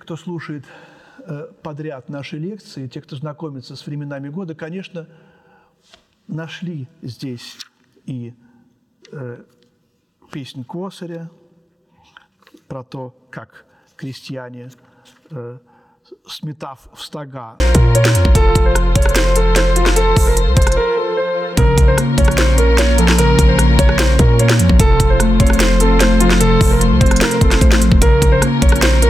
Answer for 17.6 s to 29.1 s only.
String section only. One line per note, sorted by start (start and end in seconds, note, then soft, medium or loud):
17.60 18.32 C#4 medium
17.60 21.53 F4 medium
17.60 18.32 A#4 loud
18.35 21.54 F3 medium
18.35 21.54 A4 medium
18.35 21.54 C5 medium
21.57 24.76 C#4 medium
21.57 24.76 F4 medium
21.57 24.76 A#4 loud
24.79 27.98 F3 medium
24.79 27.98 F4 medium
24.79 27.98 A4 medium
24.79 27.98 C5 loud
28.02 29.09 C#4 medium
28.02 29.09 F4 medium
28.02 29.09 A#4 loud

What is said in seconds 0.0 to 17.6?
кто слушает э, подряд наши лекции, те, кто знакомится с временами года, конечно, нашли здесь и э, песнь Косаря про то, как крестьяне, э, сметав в стога